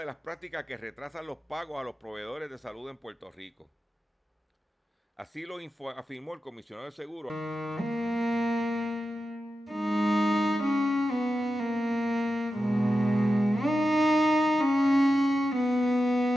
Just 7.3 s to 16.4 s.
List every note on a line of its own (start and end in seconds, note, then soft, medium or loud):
7.30 7.77 D#3 medium
7.79 9.24 A#3 medium
9.71 10.59 G#3 medium
9.71 10.60 D#4 medium
10.63 11.11 C#4 medium
11.10 11.59 B3 medium
11.59 12.56 A#3 medium
12.56 13.60 B2 medium
12.56 13.62 G#3 medium
13.65 14.59 D#4 medium
14.60 15.51 C#4 medium
15.52 16.36 B3 medium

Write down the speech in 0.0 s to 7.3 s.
de las prácticas que retrasan los pagos a los proveedores de salud en Puerto Rico. Así lo afirmó el comisionado de seguro